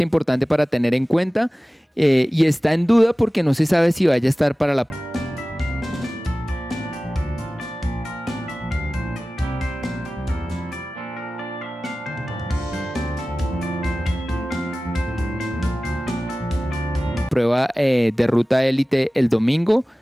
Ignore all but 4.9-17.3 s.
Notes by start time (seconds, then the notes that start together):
Already playing: G2 A#3
4.92 G3 A#4, closed hi-hat
5.14 F1 A#3 D5, snare, closed hi-hat
5.37 G3 E5, closed hi-hat
5.49 G1
5.59 C2 F2 F5, kick, snare
5.81 F1 G2 C5, snare
5.93 snare
6.03 A2 D5, snare
6.25 A#1 A#2 A4, kick, closed hi-hat
6.48 F3 D5, kick, closed hi-hat
6.70 A1 D4 D5, snare, closed hi-hat
6.93 F3 G4, closed hi-hat
7.03 A#1
7.16 D2 D4 A4, kick, closed hi-hat
7.37 A1 F4, closed hi-hat
7.60 F3 D5, snare, closed hi-hat
7.82 A#1 A#2, kick, closed hi-hat
8.05 F3 A#4, closed hi-hat
8.27 A1 D4 D5, snare, closed hi-hat
8.48 F3 E5, closed hi-hat
8.60 A#1
8.71 D2 G2 F5, kick, closed hi-hat
8.94 A#1 A2 C5, kick, closed hi-hat
9.16 A#2 D5, closed hi-hat
9.38 C2 C3 G3 A#3 G4, kick, closed hi-hat
9.42 E4 G4
9.61 G3 C5, kick, snare, closed hi-hat
9.82 A#1 A#3 C5, snare, closed hi-hat
10.05 G3 G4, closed hi-hat
10.17 C2
10.27 E2 A#3 A4, kick, closed hi-hat
10.50 F2 E4, snare, closed hi-hat
10.72 G3 D5, closed hi-hat
10.96 A#2 F3 D4 F4 A4
11.17 F3 A#4
11.39 D4 D5
11.61 F3 E5
11.84 D4 F5, snare
12.06 F4 C5, high tom
12.17 mid tom
12.28 F3 D5, mid tom
12.40 floor tom
12.50 D2 D3 F4, kick, crash
12.72 G2 F3 C5, closed hi-hat
12.95 D2 C4 D5, snare, closed hi-hat
13.17 F3 A4, snare, closed hi-hat
13.28 D2
13.39 A2, kick, snare, closed hi-hat
13.51 F2
13.61 F3 D5, closed hi-hat
13.83 C4 C5, kick, snare, closed hi-hat
13.95 E2
14.06 F2 E5, kick, closed hi-hat
14.28 A2 F3 C5, kick, closed hi-hat
14.51 F2 C4 F5, snare, closed hi-hat
14.73 F3 A4, closed hi-hat
14.85 F2
14.95 F2 C5, kick, closed hi-hat
15.07 A2
15.17 G2, kick, closed hi-hat
15.40 A2 C5, snare, closed hi-hat
15.52 F2
15.62 A#1 A#2 F4, kick, closed hi-hat
15.83 D2 F3 C5, closed hi-hat
16.06 A#1 D4 D5, snare, closed hi-hat
16.28 F3 A4, closed hi-hat
16.40 A#1
16.50 F2, kick, snare, closed hi-hat
16.62 D2
16.71 F3 D5, closed hi-hat
16.95 D4 A#4, kick, closed hi-hat
17.06 A#2
17.17 A#1 A#2 D5, kick, closed hi-hat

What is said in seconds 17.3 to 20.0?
prueba eh, de ruta élite el domingo.